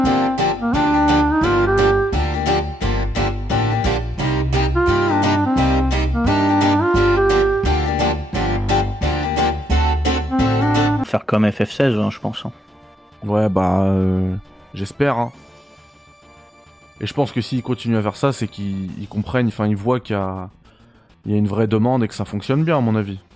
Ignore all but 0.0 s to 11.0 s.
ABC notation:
X:1
M:4/4
L:1/16
Q:"Swing" 1/4=174
K:Gm
V:1 name="Duduk"
C4 z2 B,2 D6 E2 | F2 G6 z8 | z16 | z6 F4 D2 D2 C2- |
C4 z2 B,2 D6 F2- | F2 G6 z8 | z16 | z6 C4 D4 C2 |]
V:2 name="Steel-string acoustic guitar"
[D,F,B,DG]2 z2 [D,F,B,DG] z3 [D,F,B,DG]2 [B,DG]2 [D,F,B,DG] z3 | [D,F,B,DG]2 z2 [D,F,B,DG] z3 [D,F,B,DG]2 [B,DG]2 [D,F,B,DG] z3 | [D,F,B,DG]2 z2 [D,F,B,DG] z3 [D,F,B,DG]2 [B,DG]2 [D,F,B,DG] z3 | [C,G,B,EG]2 z2 [C,G,B,EG] z3 [C,G,B,EG]2 [B,EG]2 [C,G,B,EG] z3 |
[C,G,B,EG]2 z2 [C,G,B,EG] z3 [C,G,B,EG]2 [B,EG]2 [C,G,B,EG] z3 | [D,F,B,DG]2 z2 [D,F,B,DG] z3 [D,F,B,DG]2 [B,DG]2 [D,F,B,DG] z3 | [D,F,B,DG]2 z2 [D,F,B,DG] z3 [D,F,B,DG]2 [B,DG]2 [D,F,B,DG] z3 | [D,A,C^FA]2 z2 [D,A,CFA] z3 [D,A,CFA]2 [CFA]2 [D,A,CFA] z3 |]
V:3 name="Steel-string acoustic guitar"
[D,F,B,DG]2 z2 [D,F,B,DG] z3 [D,F,B,DG]2 z2 [D,F,B,DG] z3 | [D,F,B,DG]2 z2 [D,F,B,DG] z3 [D,F,B,DG]2 z2 [D,F,B,DG] z3 | [D,F,B,DG]2 z2 [D,F,B,DG] z3 [D,F,B,DG]2 z2 [D,F,B,DG] z3 | [C,G,B,EG]2 z2 [C,G,B,EG] z3 [C,G,B,EG]2 z2 [C,G,B,EG] z3 |
[C,G,B,EG]2 z2 [C,G,B,EG] z3 [C,G,B,EG]2 z2 [C,G,B,EG] z3 | [D,F,B,DG]2 z2 [D,F,B,DG] z3 [D,F,B,DG]2 z2 [D,F,B,DG] z3 | [D,F,B,DG]2 z2 [D,F,B,DG] z3 [D,F,B,DG]2 z2 [D,F,B,DG] z3 | [D,A,C^FA]2 z2 [D,A,CFA] z3 [D,A,CFA]2 z2 [D,A,CFA] z3 |]
V:4 name="Upright bass" clef=bass
G,,,8 D,,8 | G,,,8 D,,8 | G,,,4 G,,,4 A,,,4 B,,,4 | C,,8 G,,8 |
C,,8 G,,8 | G,,,8 D,,8 | G,,,8 D,,8 | D,,8 A,,,8 |]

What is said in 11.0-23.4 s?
faire comme FF16, hein, je pense. hein. Ouais, bah, euh, j'espère. Hein. Et je pense que s'ils continuent à faire ça, c'est qu'ils ils comprennent, enfin, ils voient qu'il y a, il y a une vraie demande et que ça fonctionne bien, à mon avis.